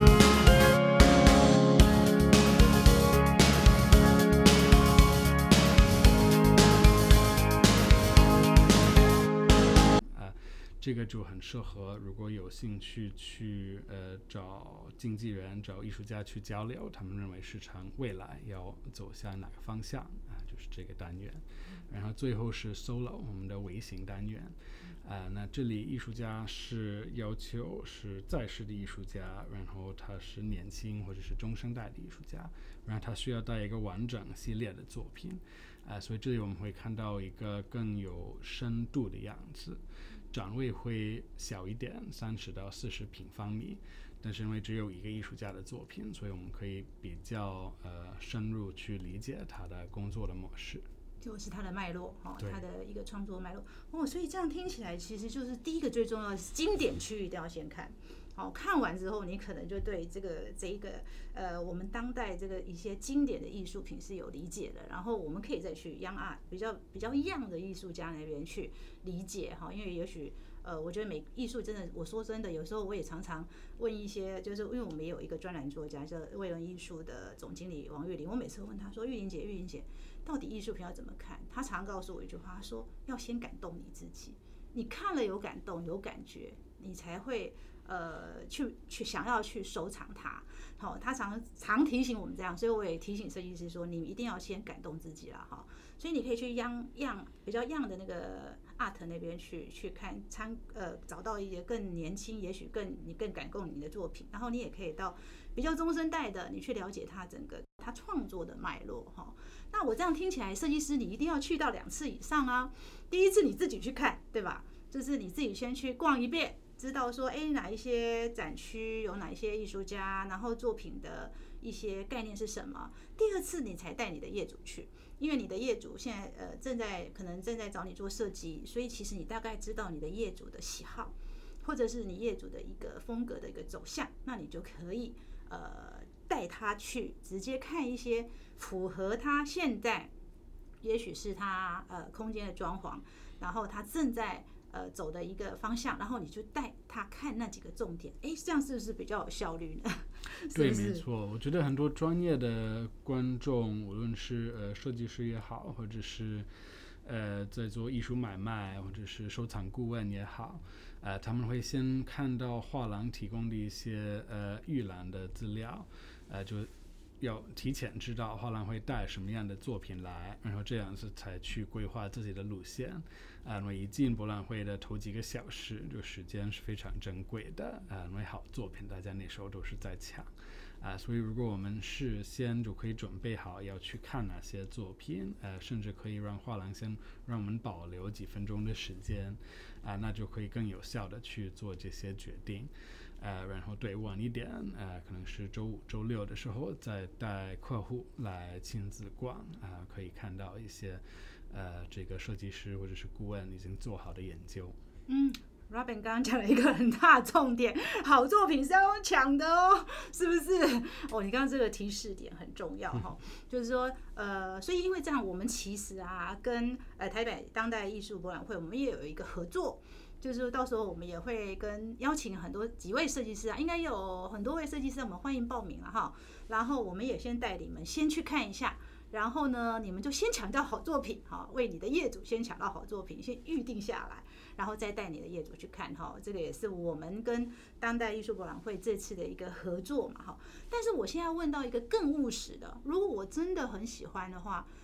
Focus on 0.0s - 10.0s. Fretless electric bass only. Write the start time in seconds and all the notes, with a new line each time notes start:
Already playing: C#2
0.21 C#2
0.47 C2
1.00 C#2
1.26 C#2
1.79 C#2
2.20 C#2
2.33 C#2
2.60 C#2
2.86 C#2
3.13 C#2
3.39 C#2
3.66 C2
3.93 C#2
4.32 C#2
4.45 C#2
4.72 C#2
4.98 C#2
5.25 C#2
5.51 C#2
5.78 F#1
6.05 G#1
6.44 G#1
6.58 G#1
6.84 G#1
7.11 G#1
7.37 G#1
7.64 G#1
7.91 F#1
8.17 G#1
8.56 G#1
8.70 G#1
8.97 G#1
9.50 G#1
9.76 G#1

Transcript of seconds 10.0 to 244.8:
啊、这个就很适合如果有兴趣去呃找经纪人、找艺术家去交流，他们认为市场未来要走向哪个方向啊、就是这个单元。然后最后是 solo 我们的微型单元，啊、那这里艺术家是要求是在世的艺术家，然后他是年轻或者是中生代的艺术家，然后他需要带一个完整系列的作品，啊、所以这里我们会看到一个更有深度的样子，展位会小一点，三十到四十平方米，但是因为只有一个艺术家的作品，所以我们可以比较呃深入去理解他的工作的模式。就是它的脉络哈，对它的一个创作脉络哦，所以这样听起来，其实就是第一个最重要的是经典区域一定要先看。好，看完之后，你可能就对这个这一个呃，我们当代这个一些经典的艺术品是有理解的。然后我们可以再去 Young Art 比较比较央的艺术家那边去 理解哈，因为也许呃，我觉得美艺术真的，我说真的，有时候我也常常问一些，就是因为我们也有一个专栏作家叫未伦艺术的总经理王玉玲，我每次问他说：“玉玲姐，玉玲姐，到底艺术品要怎么看？”他常告诉我一句话，他说：“要先感动你自己，你看了有感动有感觉，你才会呃去去想要去收藏它。好，他常常提醒我们这样，所以我也提醒设计师说，你一定要先感动自己了哈。所以你可以去样样比较样的那个 art 那边去去看参呃找到一些更年轻，也许更你更感动你的作品。然后你也可以到比较中生代的，你去了解他整个他创作的脉络哈。那我这样听起来，设计师你一定要去到两次以上啊。第一次你自己去看，对吧？就是你自己先去逛一遍。知道说，哎，哪一些展区有哪一些艺术家，然后作品的一些概念是什么？第二次你才带你的业主去，因为你的业主现在呃正在可能正在找你做设计，所以其实你大概知道你的业主的喜好，或者是你业主的一个风格的一个走向，那你就可以呃带他去直接看一些符合他现在，也许是他呃空间的装潢，然后他正在。呃，走的一个方向，然后你就带他看那几个重点，哎，这样是不是比较有效率呢？对，没错。我觉得很多专业的观众，无论是呃设计师也好，或者是呃在做艺术买卖，或者是收藏顾问也好，呃，他们会先看到画廊提供的一些呃预览的资料，呃，就。要提前知道画廊会带什么样的作品来，然后这样子才去规划自己的路线。啊，那么一进博览会的头几个小时，这个时间是非常珍贵的。啊，因为好作品大家那时候都是在抢。啊，所以如果我们事先就可以准备好要去看哪些作品，呃，甚至可以让画廊先让我们保留几分钟的时间，啊，那就可以更有效的去做这些决定。呃，然后对晚一点，呃，可能是周五、周六的时候再带客户来亲自逛，啊，可以看到一些，呃，这个设计师或者是顾问已经做好的研究。嗯，Robin 刚刚讲了一个很大的重点，好作品是要抢的哦，是不是？哦，你刚刚这个提示点很重要哈，就是说，呃，所以因为这样，我们其实啊，跟呃台北当代艺术博览会，我们也有一个合作。就是到时候我们也会跟邀请很多几位设计师啊，应该有很多位设计师，我们欢迎报名了哈。然后我们也先带你们先去看一下，然后呢，你们就先抢到好作品哈，为你的业主先抢到好作品，先预定下来，然后再带你的业主去看哈。这个也是我们跟当代艺术博览会这次的一个合作嘛哈。但是我现在问到一个更务实的，如果我真的很喜欢的话，